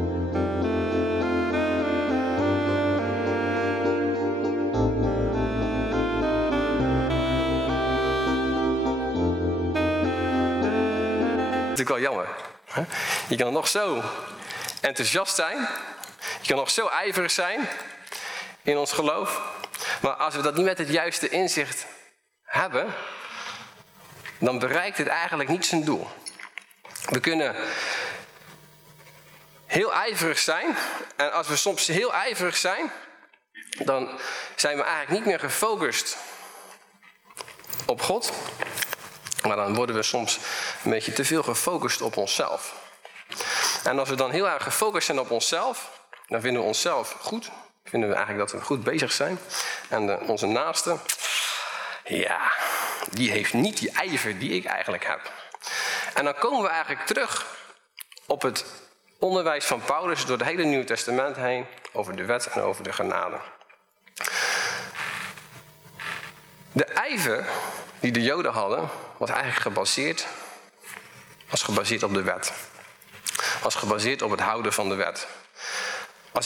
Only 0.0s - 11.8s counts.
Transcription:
<<
  \new Staff \with { instrumentName = "FM electric piano" } { \time 4/4 \key f \mixolydian \tempo 4 = 102 << { r1 | r1 | r1 | r2 r8 e''8 g''16 g''8. |
r1 | } \\ { <c' ees' f' a'>8 <c' ees' f' a'>8 <c' ees' f' g'>8 <c' ees' f' a'>8 <c' ees' f' a'>8 <c' ees' f' a'>8 <c' ees' f' a'>8 <c' ees' f' a'>8 | <d' f' g' bes'>8 <d' f' g' c''>8 <d' f' g' a'>8 <d' f' g' bes'>8 <d' f' g' bes'>8 <d' f' g' bes'>8 <d' f' g' bes'>8 <d' f' g' bes'>8 | <c' ees' g' a'>8 <c' ees' g' a'>8 <c' ees' g' a'>8 <c' ees' g' a'>8 <c' ees' g' a'>8 <c' ees' g' a'>8 <c' ees' g' a'>8 <c' e' g' bes'>8~ | <c' e' g' bes'>8 <c' e' g' bes'>8 <c' e' g' bes'>8 <c' e' g' bes'>8 <c' e' g' bes'>8 <c' e' g' bes'>8 <c' e' g' bes'>8 <c' ees' f' a'>8~ |
<c' ees' f' a'>8 <c' ees' f' a'>8 <c' ees' f' a'>8 <c' ees' f' g'>8 <c' ees' f' a'>8 <c' ees' f' a'>8 <c' ees' f' a'>8 <c' ees' f' c''>8 | } >> }
  \new Staff \with { instrumentName = "FM electric piano" } { \clef bass \time 4/4 \key f \mixolydian f,2.~ f,8 r8 | g,1 | <a,, a,>2.~ <a,, a,>8 <c, c>8~ | <c, c>2.~ <c, c>8 f,8~ |
f,2.~ f,8 r8 | }
  \new Staff \with { instrumentName = "Tenor saxophone" } { \time 4/4 \key f \mixolydian r8 g8 a4 f'8 ees'8 d'8 c'8 | d'4 bes2~ bes8 r8 | r8 g8 a4 f'8 ees'8 d'8 c'8 | e'4 g'2~ g'8 r8 |
r8 ees'8 c'4 a4 bes16 c'16 c'8 | }
>>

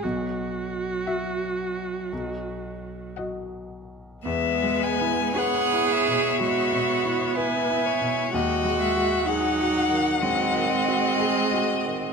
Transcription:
<<
  \new Staff \with { instrumentName = "Violin" } { \time 4/4 \key e \major \tempo 4 = 60 r4 fis''4 r4 fis''4 | e''8 gis''8 fis''8 e''4. gis''4 | fis''4 fis''4 dis''2 | }
  \new Staff \with { instrumentName = "Violin" } { \time 4/4 \key e \major r4 e''4 r4 dis''4 | b'4 cis''2 b'8 cis''8 | dis''8 e''8 fis''2 dis''4 | }
  \new Staff \with { instrumentName = "Cello" } { \time 4/4 \key e \major fis2. r4 | b4 gis'4 fis'4 e'4 | fis'4 dis'4 bis2 | }
  \new Staff \with { instrumentName = "Grand piano" } { \clef bass \time 4/4 \key e \major <b,, b,>4 <fis fis' e''>4 <b,, b,>4 <fis fis' dis''>4 | \tuplet 3/2 { e,8 gis8 e'8 b'8 e'8 b,8 gis8 b,8 e'8 b'8 e'8 b,8 } | \tuplet 3/2 { dis,8 gis8 fis'8 gis'8 fis'8 dis8 gis8 dis8 fis'8 gis'8 fis'8 dis8 } | }
  \new Staff \with { instrumentName = "Viola" } { \clef bass \time 4/4 \key e \major fis'2. r4 | gis4 b4 b2 | gis4 fis4 fis8 gis4. | }
>>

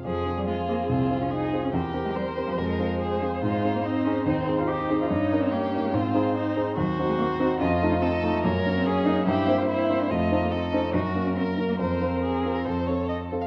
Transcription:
<<
  \new Staff \with { instrumentName = "Violin" } { \time 4/4 \key f \minor \tempo 4 = 143 aes'1 | bes'2 c''2~ | c''1 | des''2 c''2 |
\key f \phrygian c''2 ees''4 ees''4 | des''4 des''4 c''4 c''4 | ees''4 ees''4 bes'2 | bes'2 a'4. r8 | }
  \new Staff \with { instrumentName = "Violin" } { \time 4/4 \key f \minor aes'4 f'4 f'4 aes'4 | g'4 c''4 bes'4 aes'4 | f'4 ees'4 c'4 ees'4~ | ees'4 g'4 f'4 ees'4 |
\key f \phrygian ges'2 f'4 a'4 | bes'4 aes'4 g'4 e'4 | f'4 a'4 ges'4 bes'4 | c''4 aes'8. bes'16 c''8 des''8 ees''8. f''16 | }
  \new Staff \with { instrumentName = "Grand piano" } { \time 4/4 \key f \minor f,8 <c' f' aes'>4 <c' f' aes'>8 c,8 <c' f' aes'>4 <c' f' aes'>8 | e,8 <c' g' bes'>4 <c' g' bes'>8 f,8 <c' f' aes'>4 <c' f' aes'>8 | aes,8 <c' ees' aes'>4 <c' ees' aes'>8 ees,8 <c' ees' aes'>4 <c' ees' aes'>8 | g,8 <des' ees' bes'>4 <des' ees' bes'>8 aes,8 <c' ees' aes'>4 <c' ees' aes'>8 |
\key f \phrygian ees,8 <c' ees' ges'>4 <c' ees' ges'>8 f,8 <a ees' f'>4 <a ees' f'>8 | ges,8 <bes des' bes'>4 <bes des' bes'>8 g,8 <bes c' c''>4 <bes c' c''>8 | f,8 <a ees' c''>4 <a ees' c''>8 ges,8 <bes des' bes'>4 <bes des' bes'>8 | f,8 <c' f' bes'>4 <c' f' bes'>8 f,8 <c' f' a'>4 <c' f' a'>8 | }
  \new Staff \with { instrumentName = "Cello" } { \time 4/4 \key f \minor f8. g16 aes8 bes8 c'8. des'16 ees'8. des'16 | c'8. aes16 g8. f16 aes4. r8 | aes8. bes16 c'8 des'8 ees'8. f'16 g'8. f'16 | ees'8. c'16 bes8. aes16 c'4. r8 |
\key f \phrygian ges8. aes16 bes8 c'8 des'8. ees'16 c'8. a16 | bes8. c'16 des'8 ees'8 e'8. f'16 e'8. d'16 | a8. bes16 c'8 des'8 ees'8. des'16 c'8. bes16 | c'2.~ c'8 r8 | }
>>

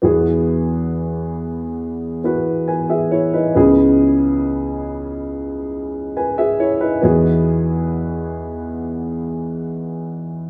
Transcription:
<<
  \new Staff \with { instrumentName = "Grand piano" } { \time 4/4 \key e \major \tempo 4 = 68 << { r2. <b' gis''>16 <gis' e''>16 <e' cis''>16 <dis' b'>16~ | <dis' b'>16 r2 r8. <b' gis''>16 <gis' e''>16 <e' cis''>16 <dis' b'>16~ | <dis' b'>16 r2. r8. | } \\ { <b e' fis' gis'>2~ <b e' fis' gis'>8 <b e' fis' b'>4. | <b cis' e' gis'>1 | <b e' fis' gis'>1 | } >> }
  \new Staff \with { instrumentName = "Grand piano" } { \clef bass \time 4/4 \key e \major <e, e>1 | <cis, cis>1 | <e, e>1 | }
>>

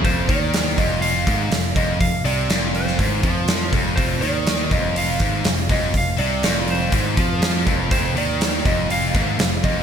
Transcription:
<<
  \new Staff \with { instrumentName = "Lead electric guitar" } { \time 4/4 \key c \dorian \tempo 4 = 122 c''8 d''4 ees''8 f''4. ees''8 | f''8 d''4 c''4. r4 | c''8 d''4 ees''8 f''4. ees''8 | f''8 d''4 c''4. r4 |
c''8 d''4 ees''8 f''4. ees''8 | }
  \new Staff \with { instrumentName = "Distorted electric guitar" } { \clef bass \time 4/4 \key c \dorian f,8 ees4 f,4 aes,8 f,8 f,8 | f,8 c8 f,4 aes,8 f4 f,8 | f,8 ees4 f,4 aes,8 f,8 f,8 | f,8 c8 f,4 aes,8 f4 f,8 |
f,8 ees4 f,4 aes,8 f,8 f,8 | }
  \new Staff \with { instrumentName = "Overdriven electric guitar" } { \clef bass \time 4/4 \key c \dorian f,8 ees4 f,4 aes,8 f,8 f,8 | f,8 c8 f,4 aes,8 f4 f,8 | f,8 ees4 f,4 aes,8 f,8 f,8 | f,8 c8 f,4 aes,8 f4 f,8 |
f,8 ees4 f,4 aes,8 f,8 f,8 | }
  \new Staff \with { instrumentName = "Picked electric bass" } { \clef bass \time 4/4 \key c \dorian f,,8 ees,4 f,,4 aes,,8 f,,8 f,,8 | f,,8 c,8 f,,4 aes,,8 f,4 f,,8 | f,,8 ees,4 f,,4 aes,,8 f,,8 f,,8 | f,,8 c,8 f,,4 aes,,8 f,4 f,,8 |
f,,8 ees,4 f,,4 aes,,8 f,,8 f,,8 | }
  \new DrumStaff \with { instrumentName = "Drums" } \drummode { \time 4/4 <hho bd>8 <hho bd>8 <hho sn>8 <hho bd>8 hho8 <hho bd>8 <hho sn>8 <hho bd>8 | <hho bd>8 hho8 <hho sn>8 hho16 sn16 <hho bd>8 <hho bd>8 <hho sn>8 <hho bd>8 | <hho bd>8 hho8 <hho sn>8 <hho bd>8 hho8 <hho bd>8 <hho sn>8 <hho bd>8 | <hho bd>8 hho8 <hho sn>8 hho8 <hho bd>8 <hho bd>8 <hho sn>8 <hho bd>8 |
<hho bd>8 hho8 <hho sn>8 <hho bd>8 hho8 <hho bd>8 <hho sn>8 <hho bd>8 | }
>>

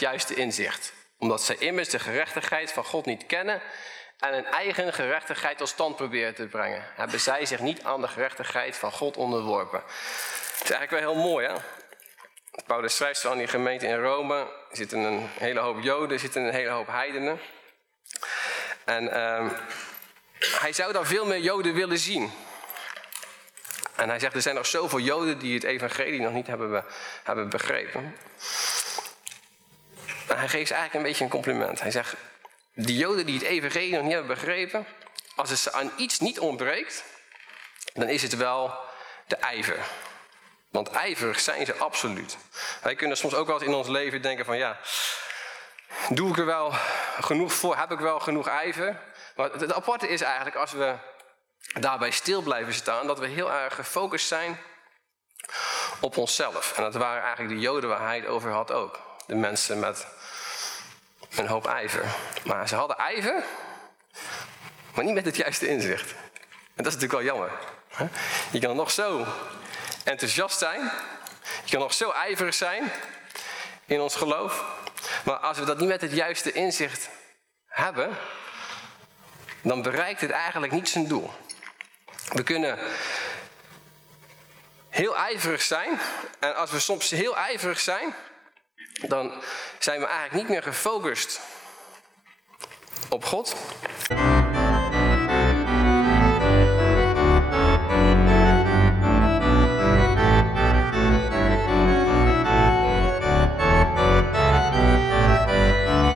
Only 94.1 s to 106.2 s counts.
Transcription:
<<
  \new Staff \with { instrumentName = "Pipe organ" } { \time 4/4 \key d \mixolydian \tempo 4 = 80 << { c''8 d''16 c''16 b'8 a'8 g'16 fis'16 g'16 a'16 b'4 | fis'8 a'8 b'8 a'8 g'4 b'4 | a'8 g'8 a'16 b'16 cis''16 a'16 fis'4 a'8 b'16 cis''16 | \key d \major d''8 cis''8 d''8 e''16 fis''16 g''8 d''16 e''16 d''8 e''16 fis''16 | } \\ { d'8 c'8 d'16 e'16 fis'16 d'16 b4 d'8 e'16 fis'16 | d'8 cis'8 d'8 e'16 fis'16 r8 d'16 e'16 d'8 e'16 fis'16 | g'8 a'16 g'16 fis'8 e'8 d'16 cis'16 d'16 e'16 fis'4 | fis'8 a'8 b'8 a'8 g'4 b'4 | } >> }
  \new Staff \with { instrumentName = "Pipe organ" } { \clef bass \time 4/4 \key d \mixolydian <c, c>8 <a,, a,>8 <b,, b,>8 <c, c>8 <b,, b,>8 <a,, a,>8 <g,, g,>8 <fis,, fis,>8 | <d,, d,>8 <e,, e,>8 <fis,, fis,>4 <g,, g,>8 <a,, a,>8 <b,, b,>8 <g,, g,>8 | <a,, a,>8 <b,, b,>8 <a,, a,>8 <g,, g,>8 <fis,, fis,>8 <b,, b,>8 <a,, a,>8 <fis,, fis,>8 | \key d \major <d,, d,>8 <e,, e,>8 <fis,, fis,>8 <cis, cis>8 <b,, b,>8 <a,, a,>8 <g,, g,>8 <d, d>8 | }
>>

